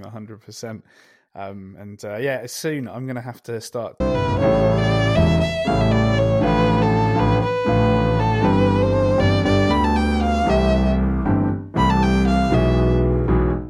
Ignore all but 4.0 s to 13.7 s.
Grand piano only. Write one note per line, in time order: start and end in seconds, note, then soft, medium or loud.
4.00 4.37 C2 medium
4.00 4.37 C3 medium
4.00 4.36 D3 medium
4.00 4.36 G3 medium
4.00 4.37 C4 medium
4.00 4.38 E4 medium
4.23 4.29 F#1 soft
4.29 4.35 G1 medium
4.36 4.42 G#1 medium
4.36 5.12 C#3 medium
4.42 5.13 A1 medium
4.42 5.13 A2 medium
4.42 5.13 G3 medium
4.42 5.13 A3 medium
4.42 5.14 E4 medium
5.16 5.38 E1 medium
5.16 5.38 E2 medium
5.16 5.38 C#3 medium
5.16 5.37 G3 medium
5.16 5.38 A3 medium
5.16 5.38 E4 medium
5.65 6.38 A1 medium
5.65 6.38 A2 medium
5.65 6.37 C#3 medium
5.65 6.38 G3 medium
5.65 6.38 A3 medium
5.65 6.39 E4 medium
6.40 7.13 A1 medium
6.40 7.13 A2 medium
6.40 7.12 D3 medium
6.40 7.12 F3 medium
6.40 7.13 A3 medium
6.40 7.14 F4 medium
7.15 7.37 A1 medium
7.15 7.37 A2 medium
7.15 7.37 D3 medium
7.15 7.37 F3 medium
7.15 7.37 A3 medium
7.15 7.37 F4 medium
7.65 8.39 A1 medium
7.65 8.39 A2 medium
7.65 8.38 D3 medium
7.65 8.38 F3 medium
7.65 8.39 A3 medium
7.69 8.40 F4 medium
8.40 9.15 G1 medium
8.40 9.15 G2 medium
8.40 9.14 E3 medium
8.40 9.15 G3 medium
8.40 9.15 C4 medium
8.45 9.16 G4 medium
9.18 9.40 G1 medium
9.18 9.40 G2 medium
9.18 9.40 E3 medium
9.18 9.40 G3 medium
9.18 9.40 C4 medium
9.18 9.40 G4 medium
9.44 9.66 G1 medium
9.44 9.66 G2 medium
9.44 9.65 D3 medium
9.44 9.66 G3 medium
9.44 9.66 B3 medium
9.44 9.66 G4 medium
9.68 10.43 D2 medium
9.68 10.43 D3 medium
9.68 10.43 G3 medium
9.68 10.43 B3 medium
9.68 10.44 G4 medium
10.44 11.21 C2 medium
10.44 11.21 C3 medium
10.44 11.20 E3 medium
10.44 11.21 A3 medium
10.44 11.21 C4 medium
10.48 11.22 G4 medium
11.25 11.47 G1 medium
11.25 11.47 G2 medium
11.25 11.47 E3 medium
11.25 11.47 A3 medium
11.25 11.47 C4 medium
11.25 11.47 G4 medium
11.74 12.49 C2 medium
11.74 12.49 C3 medium
11.74 12.48 E3 medium
11.74 12.49 A3 medium
11.74 12.49 C4 medium
11.74 12.50 G4 medium
12.50 13.24 B1 medium
12.50 13.24 B2 medium
12.50 13.23 E3 medium
12.50 13.23 G#3 medium
12.50 13.24 B3 medium
12.54 13.25 G#4 medium
13.28 13.50 B1 medium
13.28 13.49 B2 medium
13.28 13.49 E3 medium
13.28 13.49 G#3 medium
13.28 13.49 B3 medium
13.28 13.49 G#4 medium